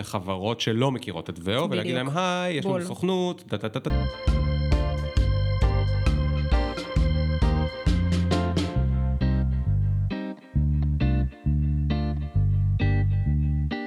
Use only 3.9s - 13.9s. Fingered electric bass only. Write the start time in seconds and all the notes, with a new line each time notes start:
Already playing: C2
4.28 D2
5.17 G1
5.62 G1
6.07 D2
6.97 D#2
7.42 D#2
7.87 F2
8.76 C2
9.21 C2
9.66 G1
10.56 D2
11.01 C2
11.46 D2
12.35 G1
12.81 G1
13.26 D2